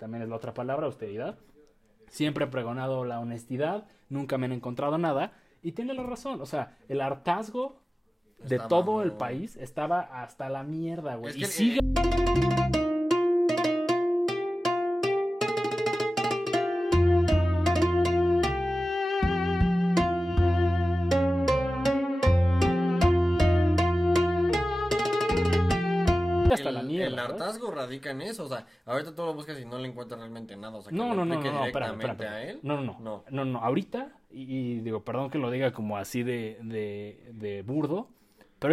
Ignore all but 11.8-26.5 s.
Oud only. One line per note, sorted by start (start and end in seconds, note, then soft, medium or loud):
11.80 11.99 C4 medium
11.96 12.02 F4 medium
12.04 12.10 F4 medium
12.12 12.16 F4 medium
12.17 12.25 F4 medium
12.27 12.34 F4 medium
12.36 12.41 F4 medium
12.42 12.49 F4 medium
12.51 12.56 F4 medium
12.57 12.64 F4 medium
12.74 13.10 D#4 medium
13.11 13.49 F4 medium
13.49 13.56 D#4 medium
13.57 13.64 F4 medium
13.64 13.88 D#4 medium
13.89 14.28 F4 medium
14.28 14.65 G4 medium
14.65 15.03 F4 medium
15.03 15.41 G4 medium
15.41 15.47 G#4 medium
15.48 15.56 G#4 medium
15.57 15.63 G#4 medium
15.64 15.70 G#4 soft
15.71 15.77 G#4 medium
15.78 15.85 G#4 medium
15.86 15.92 G#4 medium
15.93 15.99 G#4 medium
16.00 16.08 G#4 medium
16.17 16.24 G4 medium
16.24 16.30 G#4 medium
16.31 16.45 G4 medium
16.47 16.52 G4 medium
16.53 16.90 F4 medium
16.53 16.90 G4 medium
16.92 17.28 F4 medium
17.28 17.66 D#4 medium
17.66 17.75 F4 medium
17.76 17.81 D#4 medium
17.82 18.04 F4 medium
18.05 18.43 F4 medium
18.43 19.96 G4 medium
19.97 21.11 F4 medium
21.11 21.48 C#4 medium
21.48 21.85 C4 medium
21.85 22.22 C#4 medium
22.23 22.61 C4 medium
22.62 23.01 G4 medium
23.01 23.39 F4 medium
23.40 23.78 D#4 medium
23.78 24.14 F4 loud
24.16 24.53 F4 medium
24.53 24.90 G#4 loud
24.91 24.98 G#4 loud
24.99 25.04 G#4 medium
25.05 25.12 G#4 medium
25.13 25.19 G#4 medium
25.21 25.28 G#4 medium
25.29 25.36 G#4 medium
25.37 25.44 G#4 medium
25.45 25.52 G#4 medium
25.53 25.60 G#4 medium
25.71 26.07 G4 medium
26.07 26.50 F4 medium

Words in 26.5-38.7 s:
hasta la mierda. El ¿sabes? hartazgo radica en eso. O sea, ahorita tú lo buscas y no le encuentras realmente nada. O sea, que No, no, no, no, no, espérame, directamente espérame. a él. No, no, no, No. no, no, ahorita, y, y digo, perdón que lo diga como así de, de, de burdo, pero